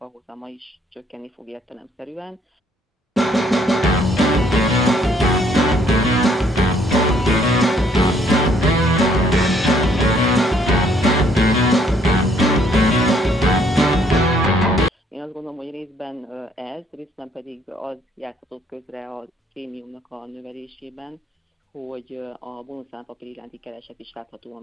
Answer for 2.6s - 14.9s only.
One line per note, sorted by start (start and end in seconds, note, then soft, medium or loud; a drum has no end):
3.16 snare medium
3.33 snare medium
3.51 snare medium
3.68 snare loud
3.83 4.00 F#1 loud
3.83 4.00 F#2 loud
3.83 kick loud
3.83 open hi-hat medium
4.01 4.17 F#1 medium
4.01 4.15 F#2 medium
4.17 4.34 D2 medium
4.17 4.35 D3 loud
4.17 4.35 A3 medium
4.17 4.37 A4 medium
4.17 snare loud
4.17 open hi-hat medium
4.35 4.51 F#1 medium
4.35 4.49 F#2 medium
4.35 4.53 B3 medium
4.35 4.54 B4 medium
4.35 kick medium
4.52 4.68 A1 medium
4.52 4.69 A2 medium
4.52 4.69 C#5 medium
4.52 kick loud
4.52 open hi-hat medium
4.56 4.69 C#4 medium
4.69 4.85 B1 loud
4.69 4.86 B2 loud
4.69 5.02 C#4 medium
4.69 5.05 C#5 medium
4.85 snare loud
4.85 open hi-hat medium
5.03 5.21 F4 medium
5.03 5.24 F5 loud
5.03 kick medium
5.20 5.36 F#1 loud
5.20 5.38 F#2 loud
5.20 5.70 F#4 medium
5.20 kick loud
5.20 open hi-hat medium
5.24 5.74 F#5 medium
5.38 5.54 F#1 medium
5.38 5.52 F#2 medium
5.54 5.71 D2 medium
5.54 5.71 D3 loud
5.54 snare loud
5.54 open hi-hat medium
5.71 5.88 F#1 medium
5.71 5.86 F#2 medium
5.71 kick medium
5.88 6.04 A1 medium
5.88 6.04 A2 loud
5.88 kick loud
5.88 open hi-hat medium
6.05 6.22 B1 loud
6.05 6.22 B2 loud
6.23 snare loud
6.23 open hi-hat medium
6.40 kick medium
6.57 6.74 F#1 loud
6.57 6.73 F#2 loud
6.57 kick loud
6.57 open hi-hat medium
6.74 6.91 F#1 medium
6.74 6.88 F#2 medium
6.91 7.08 D2 loud
6.91 7.08 D3 medium
6.91 7.08 A3 medium
6.91 7.10 A4 loud
6.91 snare loud
6.91 open hi-hat medium
7.09 7.25 F#1 medium
7.09 7.23 F#2 medium
7.09 7.26 B3 medium
7.09 7.28 B4 medium
7.09 kick medium
7.26 7.42 A1 medium
7.26 7.42 A2 loud
7.26 7.42 C#4 medium
7.26 7.43 C#5 loud
7.26 kick loud
7.26 open hi-hat medium
7.43 7.59 B1 loud
7.43 7.60 B2 loud
7.43 7.75 C#4 medium
7.43 7.78 C#5 loud
7.60 snare loud
7.60 open hi-hat medium
7.78 7.94 B3 medium
7.78 7.95 B4 medium
7.78 kick medium
7.94 8.11 F#1 medium
7.94 8.10 F#2 loud
7.94 8.42 A3 medium
7.94 8.46 A4 medium
7.94 kick loud
7.94 open hi-hat medium
8.11 8.28 F#1 medium
8.11 8.25 F#2 medium
8.29 8.45 D2 loud
8.29 8.45 D3 loud
8.29 snare loud
8.29 open hi-hat medium
8.46 8.62 F#1 medium
8.46 8.60 F#2 medium
8.46 kick medium
8.62 8.95 E2 medium
8.62 8.97 E3 loud
8.62 kick loud
8.62 open hi-hat medium
8.97 9.29 F#1 medium
8.97 9.30 F#2 loud
8.97 snare loud
8.97 open hi-hat medium
9.15 kick medium
9.31 9.48 F#1 medium
9.31 9.47 F#2 loud
9.31 kick loud
9.31 crash loud
9.48 9.64 F#1 medium
9.48 9.62 F#2 medium
9.65 9.82 D2 loud
9.65 9.82 D3 loud
9.65 9.82 A3 medium
9.65 9.83 A4 medium
9.65 snare loud
9.65 open hi-hat medium
9.82 9.99 F#1 medium
9.82 9.96 F#2 medium
9.82 9.99 B3 medium
9.82 9.99 B4 medium
9.82 kick medium
9.99 10.16 A1 medium
9.99 10.16 A2 loud
9.99 10.15 C#4 medium
9.99 10.15 C#5 loud
9.99 kick loud
9.99 open hi-hat medium
10.16 10.33 B1 medium
10.16 10.34 B2 loud
10.16 10.49 C#4 medium
10.16 10.48 C#5 medium
10.35 snare loud
10.35 open hi-hat medium
10.52 10.68 F4 medium
10.52 10.70 F5 medium
10.52 kick medium
10.68 10.84 F#1 loud
10.68 10.85 F#2 loud
10.68 11.16 F#4 medium
10.68 11.20 F#5 medium
10.68 kick loud
10.68 open hi-hat medium
10.84 11.01 F#1 medium
10.84 10.99 F#2 medium
11.02 11.18 D2 loud
11.02 11.20 D3 loud
11.02 snare loud
11.02 open hi-hat medium
11.19 11.36 F#1 medium
11.19 11.33 F#2 medium
11.19 kick medium
11.36 11.53 A1 medium
11.36 11.53 A2 loud
11.36 kick loud
11.36 open hi-hat medium
11.54 11.70 B1 loud
11.54 11.71 B2 loud
11.71 snare loud
11.71 open hi-hat medium
11.88 kick medium
12.05 12.21 F#1 medium
12.05 12.22 F#2 loud
12.05 kick loud
12.05 open hi-hat medium
12.23 12.38 F#1 medium
12.23 12.36 F#2 medium
12.39 12.55 D2 loud
12.39 12.56 D3 medium
12.39 12.56 A3 medium
12.39 12.58 A4 medium
12.39 snare loud
12.39 open hi-hat medium
12.56 12.72 F#1 medium
12.56 12.70 F#2 medium
12.56 12.89 B3 medium
12.56 12.92 B4 medium
12.56 kick loud
12.73 12.89 A1 medium
12.73 12.90 A2 loud
12.73 kick loud
12.73 open hi-hat medium
12.90 13.06 B1 loud
12.90 13.08 B2 loud
12.90 13.22 C#4 medium
12.90 13.23 C#5 medium
13.07 snare loud
13.07 open hi-hat medium
13.25 13.41 C#4 medium
13.25 13.44 C#5 loud
13.25 kick medium
13.42 13.58 F#1 medium
13.42 13.59 F#2 loud
13.42 14.41 F#4 medium
13.42 kick loud
13.42 open hi-hat medium
13.47 14.42 F#5 loud
13.59 13.75 F#1 medium
13.59 13.73 F#2 medium
13.76 13.92 D2 medium
13.76 13.93 D3 loud
13.76 snare loud
13.76 open hi-hat medium
13.93 14.09 F#1 medium
13.93 14.07 F#2 medium
13.93 kick medium
14.10 14.42 E2 medium
14.10 14.44 E3 loud
14.10 kick loud
14.10 snare medium
14.44 14.75 F#1 medium
14.44 14.77 F#2 loud
14.44 mid tom loud
14.61 floor tom medium
14.77 14.88 A1 loud
14.77 14.88 A2 loud
14.77 14.88 E3 loud
14.77 14.88 A3 loud
14.77 14.88 C#4 medium
14.77 14.88 E4 loud
14.77 kick loud
14.77 open hi-hat medium